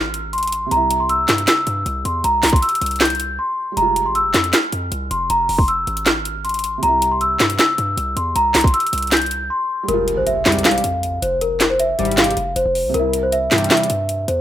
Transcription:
Already playing: 808-style bass G#1, felt piano G3 G#3 F4, celesta F6
0.14 closed hi-hat
0.33 celesta C6, closed hi-hat
0.38 closed hi-hat
0.43 closed hi-hat
0.47 closed hi-hat
0.52 closed hi-hat
0.66 felt piano C3
0.71 808-style bass C2, felt piano G3, celesta A#5, closed hi-hat
0.77 felt piano E4
0.91 closed hi-hat
1.00 celesta C6
1.09 celesta E6, closed hi-hat
1.28 808-style bass G2, snare, clap, closed hi-hat
1.38 closed hi-hat
1.48 celesta E6, snare, clap, closed hi-hat
1.67 808-style bass G2, closed hi-hat
1.86 808-style bass C2, closed hi-hat
2.05 808-style bass E2, celesta C6, closed hi-hat
2.24 808-style bass C2, celesta A#5, closed hi-hat
2.43 808-style bass C2, snare, clap, closed hi-hat, open hi-hat
2.50 celesta C6, kick, closed hi-hat
2.56 closed hi-hat
2.62 celesta E6, closed hi-hat
2.69 closed hi-hat
2.75 closed hi-hat
2.81 808-style bass C2, closed hi-hat
2.86 closed hi-hat
2.91 closed hi-hat
2.96 closed hi-hat
3.00 celesta G6, snare, clap, closed hi-hat
3.05 closed hi-hat
3.10 closed hi-hat
3.15 closed hi-hat
3.20 closed hi-hat
3.39 celesta C6
3.72 felt piano G3
3.77 808-style bass F1, felt piano G#3, celesta A#5, closed hi-hat
3.82 felt piano F4
3.96 closed hi-hat
4.06 808-style bass G#1, celesta C6
4.15 celesta E6, closed hi-hat
4.20 808-style bass F1
4.34 808-style bass F2, snare, clap, closed hi-hat
4.44 closed hi-hat
4.53 celesta F6, snare, clap, closed hi-hat
4.72 808-style bass F2, closed hi-hat
4.92 808-style bass C2, closed hi-hat
5.11 808-style bass F1, celesta C6, closed hi-hat
5.30 808-style bass F1, celesta A#5, closed hi-hat
5.49 808-style bass F1, open hi-hat
5.58 celesta C6, kick
5.68 celesta E6, closed hi-hat
5.87 808-style bass G#1, closed hi-hat
5.97 closed hi-hat
6.06 celesta F6, snare, clap, closed hi-hat
6.25 closed hi-hat
6.45 celesta C6, closed hi-hat
6.49 closed hi-hat
6.54 closed hi-hat
6.59 closed hi-hat
6.64 closed hi-hat
6.78 felt piano C3
6.83 808-style bass C2, felt piano G3, celesta A#5, closed hi-hat
6.88 felt piano E4
7.02 closed hi-hat
7.12 celesta C6
7.21 celesta E6, closed hi-hat
7.40 808-style bass G2, snare, clap, closed hi-hat
7.50 closed hi-hat
7.59 celesta E6, snare, clap, closed hi-hat
7.78 808-style bass G2, closed hi-hat
7.97 808-style bass C2, closed hi-hat
8.16 808-style bass E2, celesta C6, closed hi-hat
8.36 808-style bass C2, celesta A#5, closed hi-hat
8.55 808-style bass C2, snare, clap, closed hi-hat, open hi-hat
8.61 celesta C6, kick, closed hi-hat
8.67 closed hi-hat
8.74 celesta E6, closed hi-hat
8.80 closed hi-hat
8.87 closed hi-hat
8.93 808-style bass C2, closed hi-hat
8.98 closed hi-hat
9.02 closed hi-hat
9.07 closed hi-hat
9.12 celesta G6, snare, clap, closed hi-hat
9.17 closed hi-hat
9.22 closed hi-hat
9.26 closed hi-hat
9.31 closed hi-hat
9.50 celesta C6
9.83 felt piano G3
9.88 808-style bass F1, felt piano G#3, celesta A#4, closed hi-hat, impact
9.93 felt piano F4
10.08 closed hi-hat
10.17 808-style bass G#1, celesta C5
10.27 celesta E5, closed hi-hat
10.31 808-style bass F1
10.46 analog polysynth C2 G#2 G3, 808-style bass F2, snare, clap, closed hi-hat
10.52 closed hi-hat
10.59 closed hi-hat
10.65 celesta F5, snare, clap, closed hi-hat
10.71 closed hi-hat
10.78 closed hi-hat
10.84 808-style bass F2, closed hi-hat
11.03 closed hi-hat
11.22 808-style bass F1, celesta C5, closed hi-hat
11.41 celesta A#4, closed hi-hat
11.60 snare, clap, closed hi-hat
11.70 celesta C5
11.79 celesta E5, closed hi-hat
11.99 808-style bass G#1, analog polysynth C2 G#2 G3, closed hi-hat
12.05 closed hi-hat
12.11 closed hi-hat
12.18 celesta F5, snare, clap, closed hi-hat
12.24 closed hi-hat
12.31 closed hi-hat
12.37 808-style bass F1, closed hi-hat
12.56 808-style bass F1, celesta C5, closed hi-hat
12.66 808-style bass F1
12.75 open hi-hat
12.85 808-style bass C2
12.89 felt piano C3
12.94 808-style bass C2, felt piano G3, celesta A#4, closed hi-hat
12.99 felt piano E4
13.13 closed hi-hat
13.23 celesta C5
13.32 celesta E5, closed hi-hat
13.51 analog polysynth E2 C3 G3, 808-style bass G2, snare, clap, closed hi-hat
13.58 closed hi-hat
13.64 closed hi-hat
13.70 celesta E5, snare, clap, closed hi-hat
13.77 closed hi-hat
13.83 closed hi-hat
13.90 808-style bass G2, closed hi-hat
14.09 closed hi-hat
14.28 808-style bass E2, celesta C5, closed hi-hat

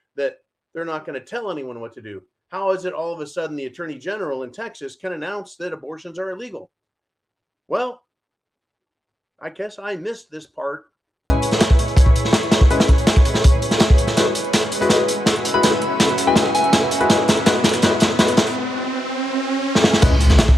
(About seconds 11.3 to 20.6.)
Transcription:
Already playing: ambient pad E4 G#4 B4 C#5, synth bell G#5, riser
11.42 closed hi-hat, open hi-hat
11.51 snare, closed hi-hat
11.61 snare, closed hi-hat
11.70 kick, snare
11.79 closed hi-hat
11.88 closed hi-hat
11.96 kick, closed hi-hat
12.06 kick
12.16 closed hi-hat
12.25 snare
12.33 snare, closed hi-hat
12.43 closed hi-hat
12.51 snare, closed hi-hat
12.61 kick
12.70 grand piano G#3 C#4 E4 B4, closed hi-hat
12.80 snare, closed hi-hat
12.88 kick, closed hi-hat
12.98 closed hi-hat
13.07 snare, closed hi-hat
13.16 kick, closed hi-hat
13.25 snare, closed hi-hat
13.34 snare
13.44 kick, closed hi-hat
13.62 closed hi-hat
13.71 snare, closed hi-hat
13.80 snare, closed hi-hat
13.90 kick
13.98 closed hi-hat
14.07 snare, closed hi-hat
14.17 grand piano G#3 E4 F#4 B4, ambient pad C#4 F#4 E5, snare, closed hi-hat
14.35 closed hi-hat, open hi-hat
14.44 closed hi-hat
14.53 snare, closed hi-hat
14.63 snare
14.72 closed hi-hat
14.81 grand piano G#3 E4 F#4 B4, closed hi-hat
14.89 grand piano G#3 E4 F#4 B4, snare, closed hi-hat
15.08 closed hi-hat
15.26 snare, closed hi-hat
15.36 closed hi-hat
15.45 closed hi-hat
15.54 grand piano G#3 E4 F#4 B4, synth bell B5
15.63 grand piano G#3 E4 F#4 B4, snare, closed hi-hat
15.73 snare
15.82 closed hi-hat
16.00 snare, closed hi-hat
16.09 closed hi-hat
16.18 snare, closed hi-hat
16.27 grand piano G#3 E4 F#4 B4, synth bell G#5
16.36 grand piano G#3 E4 F#4 B4, snare, closed hi-hat
16.46 snare
16.55 synth bell G#5, closed hi-hat
16.64 closed hi-hat
16.73 snare, closed hi-hat
16.91 closed hi-hat
17.00 grand piano G#3 E4 F#4 B4, closed hi-hat
17.09 grand piano G#3 E4 F#4 B4, snare, closed hi-hat
17.28 snare, closed hi-hat, open hi-hat
17.37 closed hi-hat
17.46 grand piano G#3 E4 F#4 B4, snare, closed hi-hat
17.55 snare
17.64 snare, closed hi-hat
17.69 snare, closed hi-hat
17.73 snare, closed hi-hat
17.82 grand piano G#3 E4 F#4 B4, snare, closed hi-hat
18.00 snare, closed hi-hat
18.19 grand piano G#3 E4 F#4 B4, snare, closed hi-hat, open hi-hat
18.28 closed hi-hat
18.37 snare, closed hi-hat
18.47 open hi-hat
19.75 snare
19.84 snare
19.93 snare
20.02 808-style bass C#2, grand piano G#3 C#4 E4 B4, ambient pad E4 G#4 C#5, kick, closed hi-hat, crash, impact
20.20 closed hi-hat, open hi-hat
20.30 808-style bass C#2, snare, closed hi-hat
20.39 snare, closed hi-hat
20.48 kick, snare

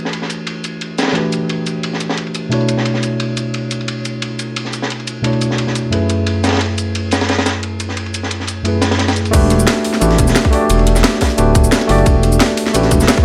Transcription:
Already playing: tine electric piano E3 A3 D4 F#4 G4 B4
0.05 snare
0.13 closed hi-hat, ride
0.22 snare
0.30 closed hi-hat, ride, shaker
0.47 closed hi-hat, ride
0.64 closed hi-hat, ride, shaker
0.81 closed hi-hat, ride
0.98 snare, closed hi-hat, ride, shaker
1.03 snare, ride
1.07 snare, ride
1.11 tine electric piano E3 A3, snare, ride
1.15 tine electric piano D4 F#4 G4 B4, closed hi-hat, ride
1.32 closed hi-hat, ride, shaker
1.49 closed hi-hat, ride
1.66 closed hi-hat, ride, shaker
1.83 closed hi-hat, ride
1.93 snare
2.00 closed hi-hat, ride, shaker
2.10 snare
2.17 closed hi-hat, ride
2.27 ride
2.35 closed hi-hat, ride, shaker
2.49 tine electric piano B2 A3 D4 E4 F#4, closed hi-hat, ride
2.54 tine electric piano C#5
2.61 ride
2.69 closed hi-hat, ride, shaker
2.78 snare
2.85 closed hi-hat, ride
2.94 snare
3.03 closed hi-hat, ride, shaker
3.20 closed hi-hat, ride
3.37 closed hi-hat, ride, shaker
3.54 closed hi-hat, ride
3.71 closed hi-hat, ride, shaker
3.81 ride
3.88 closed hi-hat, ride
4.05 closed hi-hat, ride, shaker
4.22 closed hi-hat, ride
4.39 closed hi-hat, ride, shaker
4.56 closed hi-hat, ride
4.65 snare
4.73 closed hi-hat, ride, shaker
4.82 snare
4.90 closed hi-hat, ride
5.00 ride
5.07 closed hi-hat, ride, shaker
5.22 tine electric piano B2 A3 D4 E4 F#4, closed hi-hat, ride
5.27 tine electric piano C#5
5.33 ride
5.41 closed hi-hat, ride, shaker
5.51 snare
5.58 closed hi-hat, ride
5.67 snare
5.75 closed hi-hat, ride, shaker
5.90 tine electric piano F#2 A3 C#4 E4 G#4, closed hi-hat, ride
5.95 tine electric piano B4
6.10 closed hi-hat, ride, shaker
6.26 closed hi-hat, ride
6.44 snare, closed hi-hat, ride, shaker
6.48 snare, ride
6.53 snare, ride
6.57 snare, ride
6.61 closed hi-hat, ride
6.78 closed hi-hat, ride, shaker
6.95 closed hi-hat, ride
7.11 snare, closed hi-hat, ride, shaker
7.21 snare, ride
7.29 snare, closed hi-hat, ride
7.38 snare, ride
7.46 snare, closed hi-hat, ride, shaker
7.63 closed hi-hat, ride
7.80 closed hi-hat, ride, shaker
7.89 snare
7.97 closed hi-hat, ride
8.06 ride
8.14 closed hi-hat, ride, shaker
8.23 snare
8.31 closed hi-hat, ride
8.40 snare
8.47 closed hi-hat, ride, shaker
8.63 tine electric piano F#2 A3 C#4 E4 G#4, closed hi-hat, ride
8.68 tine electric piano B4
8.82 snare, closed hi-hat, ride, shaker
8.91 snare, ride
8.99 snare, closed hi-hat, ride
9.08 snare, ride, shaker
9.16 closed hi-hat, shaker
9.25 ride, shaker
9.31 analog synth bass E1, tine electric piano A3 D4 F#4 G4, kick, closed hi-hat, crash, ride, shaker
9.36 tine electric piano B4
9.50 closed hi-hat, ride, shaker
9.60 shaker
9.67 snare, closed hi-hat, ride
9.84 open hi-hat, ride
9.94 snare
10.00 analog synth bass A1, tine electric piano A3 D4 F#4 G4 B4, closed hi-hat, ride, shaker
10.11 snare
10.19 analog synth bass E1, kick, closed hi-hat, ride, shaker
10.28 snare, shaker
10.36 snare, closed hi-hat, ride, shaker
10.45 kick, ride
10.51 tine electric piano A3 D4 F#4 G4, open hi-hat, ride
10.55 tine electric piano D5
10.70 analog synth bass E1, closed hi-hat, ride, shaker
10.79 ride
10.87 closed hi-hat, ride, shaker
10.96 snare, shaker
11.04 snare, closed hi-hat, ride
11.13 snare
11.21 kick, snare, open hi-hat, ride
11.30 snare
11.37 analog synth bass D1, tine electric piano A3 D4 F#4 G4 B4, closed hi-hat, ride, shaker
11.55 kick, closed hi-hat, ride, shaker
11.64 shaker
11.72 snare, closed hi-hat, ride, shaker
11.81 snare
11.87 analog synth bass F#1, tine electric piano A3 D4 F#4 G4, open hi-hat, ride
11.92 tine electric piano D5
11.98 ride
12.06 analog synth bass E1, kick, closed hi-hat, ride, shaker
12.23 closed hi-hat, ride, shaker
12.32 shaker
12.40 snare, closed hi-hat, ride
12.57 open hi-hat, ride
12.66 snare
12.73 analog synth bass A1, tine electric piano A3 D4 F#4 G4 B4, closed hi-hat, ride, shaker
12.83 snare
12.91 analog synth bass E1, kick, closed hi-hat, ride, shaker
13.00 snare, shaker
13.08 snare, closed hi-hat, ride, shaker
13.18 kick, ride

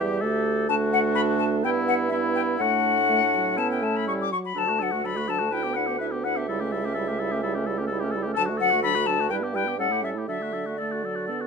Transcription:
Already playing: bassoon E2, clarinet G4, oboe G4, flute E5
0.00 french horn G3
0.21 bassoon D2, french horn A3, clarinet G4, oboe A4
0.69 bassoon D2, french horn A3, clarinet D4, oboe F#4, flute A5
0.93 flute F#5
1.15 flute B5
1.38 flute A5
1.63 bassoon G2, french horn B3, clarinet E4, oboe E4, flute G5
1.88 flute F#5
2.09 french horn B3, clarinet E4, oboe E4, flute E5
2.35 flute G5
2.57 bassoon A2, french horn A3, clarinet D4, flute F#5
2.62 oboe F#4
3.09 french horn A3
3.34 french horn F#3
3.57 french horn B3, clarinet C#4, oboe E4, flute A5
3.70 flute G5
3.82 french horn A3, flute A5
3.96 flute B5
4.07 french horn G3, flute C#6
4.20 flute D6
4.32 french horn F#3, flute C#6
4.45 flute B5
4.55 bassoon D2, french horn F#3, clarinet D4, oboe A4, flute A5
4.66 french horn A3, clarinet F#4, oboe F#4
4.79 french horn F#3, clarinet D4, oboe A4, flute F#5
4.91 french horn A3, oboe F#4, clarinet F#4
5.04 french horn F#3, clarinet D4, oboe A4, flute B5
5.16 french horn A3, clarinet F#4, oboe F#4
5.28 french horn F#3, clarinet D4, oboe A4, flute A5
5.39 french horn A3, oboe F#4, clarinet F#4
5.51 french horn D4, clarinet E4, oboe B4, flute G5
5.63 french horn B3, clarinet D4, oboe G4
5.74 french horn D4, clarinet E4, oboe B4, flute F#5
5.87 french horn B3, clarinet D4, oboe G4
5.98 french horn D4, clarinet E4, oboe B4, flute E5
6.12 french horn B3, clarinet D4, oboe G4
6.23 french horn D4, clarinet E4, oboe B4, flute F#5
6.36 french horn B3, clarinet D4, oboe G4, flute E5
6.48 bassoon C#2, french horn G3, clarinet E4, oboe A4
6.60 french horn A3, clarinet C#4, oboe G4
6.72 french horn G3, clarinet E4, oboe A4
6.84 french horn A3, clarinet C#4, oboe G4
6.94 french horn G3, clarinet E4, oboe A4
7.07 french horn A3, clarinet C#4, oboe G4
7.19 french horn G3, clarinet E4, oboe A4
7.31 french horn A3, clarinet C#4, oboe G4
7.43 french horn G3, clarinet E4, oboe A4
7.54 french horn A3, clarinet C#4, oboe G4
7.66 french horn G3, clarinet E4, oboe A4
7.77 french horn A3, clarinet C#4, oboe G4
7.87 french horn G3, oboe A4
7.92 clarinet E4
8.00 french horn A3, clarinet C#4, oboe G4
8.11 french horn G3, oboe A4
8.16 clarinet E4
8.22 french horn A3, oboe G4
8.27 clarinet C#4
8.34 bassoon D2, french horn F#3, oboe A4, flute A5
8.38 clarinet D4
8.45 french horn A3, oboe F#4
8.49 clarinet F#4
8.57 french horn F#3, clarinet D4, oboe A4, flute F#5
8.70 french horn A3, oboe F#4, clarinet F#4
8.82 french horn F#3, clarinet D4, oboe A4, flute B5
8.95 french horn A3, oboe F#4, clarinet F#4
9.06 french horn F#3, clarinet D4, oboe A4, flute A5
9.19 french horn A3, oboe F#4, clarinet F#4
9.29 bassoon G2, french horn G3, clarinet E4, oboe B4, flute G5
9.42 french horn B3, clarinet G4, oboe G4
9.54 french horn G3, clarinet E4, oboe B4, flute G5
9.67 french horn B3, clarinet G4, oboe G4
9.78 bassoon A2, french horn G3, clarinet C#4, oboe A4, flute F#5
9.90 french horn A3, clarinet E4, oboe G4
10.02 french horn G3, clarinet C#4, oboe A4, flute E5
10.15 french horn A3, clarinet E4, oboe G4
10.27 bassoon D3, french horn F#3, clarinet D4, oboe A4, flute E5
10.40 french horn A3, clarinet F#4, oboe F#4
10.52 french horn F#3, clarinet D4, oboe A4
10.65 french horn A3, oboe F#4, clarinet F#4
10.78 french horn A3, clarinet D4, oboe A4, flute D5
10.91 oboe F#4, clarinet F#4
11.04 french horn F#3, clarinet D4, oboe A4
11.15 oboe F#4, clarinet F#4
11.27 french horn B3, clarinet D4, oboe A4
11.40 clarinet F#4, oboe F#4

